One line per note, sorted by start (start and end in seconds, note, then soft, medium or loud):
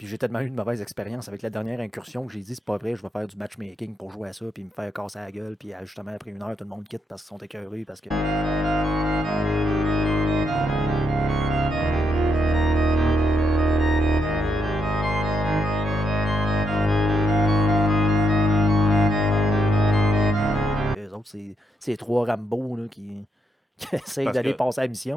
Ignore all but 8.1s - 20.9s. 8.10 9.20 G#1 medium
8.10 9.20 G#2 loud
8.10 8.21 G#4 medium
8.24 8.41 F5 medium
8.44 8.60 D#5 medium
8.64 8.81 F5 medium
8.84 9.01 C#6 medium
9.04 9.21 F5 medium
9.24 10.42 G#1 medium
9.24 10.42 G#2 medium
9.24 9.42 D#5 medium
9.44 9.62 G#4 medium
9.65 9.82 G4 medium
9.84 10.03 D#5 medium
10.05 10.23 C6 loud
10.26 10.43 D#5 medium
10.47 11.67 C#1 medium
10.47 11.67 C#2 medium
10.47 10.65 F5 medium
10.67 10.85 G#4 medium
10.87 11.05 G4 medium
11.08 11.26 F5 medium
11.29 11.47 C#6 medium
11.50 11.67 F5 medium
11.70 14.17 D#1 medium
11.70 14.17 D#2 medium
11.70 11.89 D#5 medium
11.91 12.10 G4 medium
12.12 12.30 F4 medium
12.33 12.52 D#5 medium
12.53 12.72 A#5 medium
12.75 12.94 D#5 medium
12.95 13.10 A#2 medium
12.95 13.14 G4 medium
13.17 13.35 D#5 medium
13.38 13.55 C#5 medium
13.58 13.77 D#5 medium
13.79 13.98 A#5 medium
14.00 14.17 D#5 medium
14.21 16.62 G#1 medium
14.21 16.62 G#2 medium
14.21 14.39 D#5 medium
14.41 14.60 G#4 medium
14.61 14.79 G4 medium
14.81 15.00 D#5 medium
15.02 15.21 C6 medium
15.23 15.42 D#5 medium
15.44 15.58 D#3 medium
15.44 15.62 G#4 medium
15.64 15.83 D#5 medium
15.85 16.02 C#5 medium
16.05 16.23 D#5 medium
16.26 16.44 C6 medium
16.46 16.63 D#5 medium
16.66 19.06 G#1 medium
16.66 19.06 G#2 medium
16.66 16.84 F5 medium
16.87 17.05 G#4 medium
17.07 17.24 G4 medium
17.27 17.45 F5 medium
17.47 17.66 C#6 loud
17.67 17.86 F5 medium
17.88 18.02 G#3 medium
17.88 18.06 G#4 medium
18.08 18.26 F5 medium
18.28 18.46 D#5 medium
18.49 18.67 F5 medium
18.69 18.87 C#6 medium
18.89 19.07 F5 medium
19.10 20.29 G#1 loud
19.10 20.29 G#2 medium
19.10 19.28 D#5 medium
19.30 19.49 G#4 medium
19.50 19.68 G4 medium
19.72 19.90 D#5 medium
19.92 20.10 C6 loud
20.12 20.30 D#5 medium
20.33 20.93 C#1 medium
20.33 20.93 C#2 loud
20.33 20.52 F5 loud
20.54 20.72 G#4 medium
20.75 20.92 G4 medium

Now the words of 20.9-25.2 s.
les autres, c'est c'est trois Rambo là, qui, qui essayent d'aller passer à la mission.